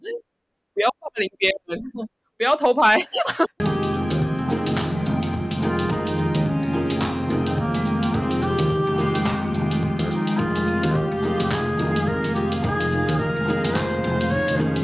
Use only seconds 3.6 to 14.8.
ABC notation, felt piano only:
X:1
M:4/4
L:1/8
Q:"Swing 16ths" 1/4=107
K:Fm
V:1 name="Felt piano"
[F,B,EA] z2 [F,B,EA]2 z2 [F,B,EA] | [F,B,EA]3 [F,B,EA]2 [F,B,EA]3 | [F,B,EA] z2 [F,A,B,E]2 z3 | [F,B,EA]3 [F,B,EA]2 [F,B,EA]3 |
[F,B,EA] z2 [F,B,EA]2 z2 [F,B,EA] |]